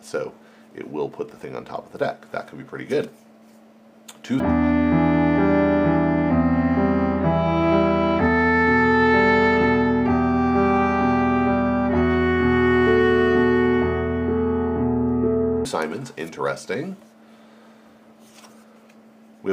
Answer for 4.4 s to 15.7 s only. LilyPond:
<<
  \new Staff \with { instrumentName = "Cello" } { \time 4/4 \key e \minor \tempo 4 = 64 d'2 c'4 e'4 | a'2 g'2 | fis'2. r4 | }
  \new Staff \with { instrumentName = "Upright piano" } { \clef bass \time 4/4 \key e \minor e,8 e8 g8 e8 e,8 g8 e8 g8 | e,8 b,8 g8 b,8 e,8 g8 b,8 g8 | e,8 b,8 a8 b,8 e,8 a8 b,8 a8 | }
>>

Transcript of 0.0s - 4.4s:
So it will put the thing on top of the deck. That could be pretty good. Two